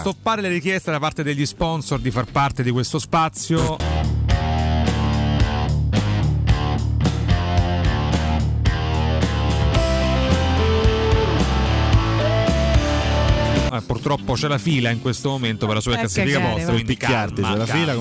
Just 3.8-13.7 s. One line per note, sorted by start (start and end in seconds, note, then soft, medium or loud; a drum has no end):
3.80 4.01 D#1 medium
3.80 4.01 D#2 medium
4.02 4.28 D1 medium
4.02 4.24 D2 medium
4.02 closed hi-hat medium
4.29 4.81 D#1 medium
4.29 4.83 D#2 loud
4.29 kick medium
4.29 closed hi-hat medium
4.58 closed hi-hat medium
4.84 5.35 D1 medium
4.84 5.38 D2 medium
4.84 snare loud
4.84 closed hi-hat medium
5.13 closed hi-hat medium
5.39 5.65 D1 medium
5.39 5.65 D2 loud
5.39 kick medium
5.39 closed hi-hat medium
5.65 5.91 D1 medium
5.65 5.88 D2 medium
5.65 closed hi-hat medium
5.92 6.18 G#1 medium
5.92 6.20 G#2 loud
5.92 closed hi-hat medium
5.97 snare loud
6.20 6.46 D1 medium
6.20 6.42 D2 medium
6.20 closed hi-hat medium
6.47 6.74 D1 medium
6.47 6.74 D2 medium
6.47 kick loud
6.47 closed hi-hat medium
6.75 7.01 D1 medium
6.75 6.97 D2 medium
6.75 closed hi-hat medium
7.00 7.28 D1 medium
7.00 7.23 D2 medium
7.00 closed hi-hat medium
7.05 snare loud
7.29 7.81 F1 medium
7.29 7.82 F2 loud
7.29 kick medium
7.29 closed hi-hat medium
7.57 kick loud
7.57 closed hi-hat medium
7.82 8.10 D1 medium
7.82 8.10 D2 medium
7.82 kick medium
7.82 closed hi-hat medium
8.11 8.37 D#1 medium
8.11 8.37 D#2 medium
8.11 snare loud
8.11 closed hi-hat medium
8.37 8.64 D1 medium
8.37 8.60 D2 medium
8.37 closed hi-hat medium
8.65 9.17 D#1 medium
8.65 9.19 D#2 medium
8.65 kick loud
8.65 closed hi-hat medium
8.94 closed hi-hat medium
9.20 9.71 D1 medium
9.20 9.73 D2 medium
9.20 snare loud
9.20 closed hi-hat medium
9.49 snare medium
9.62 floor tom medium
9.73 10.20 C2 loud
9.73 9.99 C3 loud
9.73 9.99 G3 loud
9.73 10.00 C4 loud
9.73 10.83 C4 medium
9.73 10.14 E4 loud
9.73 10.83 G4 medium
9.73 10.82 D5 medium
9.73 10.18 E5 loud
9.73 kick loud
9.73 crash loud
9.73 crash medium
10.00 10.27 C3 medium
10.00 10.27 G3 medium
10.00 10.28 C4 medium
10.00 crash medium
10.16 10.54 C4 medium
10.16 10.58 C5 loud
10.28 10.74 E1 loud
10.28 10.55 C3 medium
10.28 10.56 G3 medium
10.28 10.56 C4 loud
10.28 snare loud
10.28 crash medium
10.56 10.82 C3 medium
10.56 10.82 G3 medium
10.56 11.35 A3 medium
10.56 10.82 C4 loud
10.56 11.35 A4 medium
10.56 crash medium
10.83 11.07 D1 medium
10.83 11.09 D2 medium
10.83 11.09 A2 medium
10.83 11.11 D3 medium
10.83 11.91 D4 medium
10.83 13.69 A4 medium
10.83 11.92 E5 medium
10.83 kick medium
10.83 crash medium
11.10 11.34 D1 medium
11.10 11.35 D2 medium
11.10 11.36 A2 medium
11.10 11.37 D3 medium
11.10 kick medium
11.10 crash medium
11.36 11.61 C2 loud
11.36 11.64 D2 loud
11.36 11.65 A2 medium
11.36 11.65 D3 loud
11.36 snare loud
11.36 crash medium
11.65 11.89 D1 medium
11.65 11.91 D2 medium
11.65 11.91 A2 medium
11.65 11.91 D3 loud
11.65 crash medium
11.92 12.38 A1 loud
11.92 12.18 A2 loud
11.92 12.18 E3 loud
11.92 12.19 A3 loud
11.92 12.75 A3 medium
11.92 12.74 E4 medium
11.92 kick loud
11.92 crash medium
12.19 12.45 A2 medium
12.19 12.46 E3 medium
12.19 12.47 A3 medium
12.19 12.72 E4 loud
12.19 12.75 E5 loud
12.19 crash medium
12.46 12.71 C#2 loud
12.46 12.72 A2 medium
12.46 12.73 E3 loud
12.46 12.73 A3 loud
12.46 snare loud
12.46 crash medium
12.71 12.97 D1 medium
12.71 12.99 D2 loud
12.71 12.99 A2 loud
12.71 12.99 D3 loud
12.71 13.69 D4 medium
12.71 13.69 E5 medium
12.71 kick loud
12.71 crash loud
12.76 13.69 D5 loud
13.00 13.26 D2 medium
13.00 13.26 A2 loud
13.00 13.27 D3 medium
13.00 crash medium
13.04 13.26 D1 medium
13.27 13.51 D1 medium
13.27 13.53 D2 medium
13.27 13.54 A2 medium
13.27 13.54 D3 loud
13.27 kick medium
13.27 crash medium
13.43 snare soft
13.54 13.69 C2 medium
13.54 13.69 D2 medium
13.54 13.69 A2 loud
13.54 13.69 D3 loud
13.54 snare loud
13.54 crash medium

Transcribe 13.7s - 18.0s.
Eh, purtroppo c'è la fila in questo momento per la sua Eh, classifica va. Quindi Picchiarti, calma, c'è la fila calma.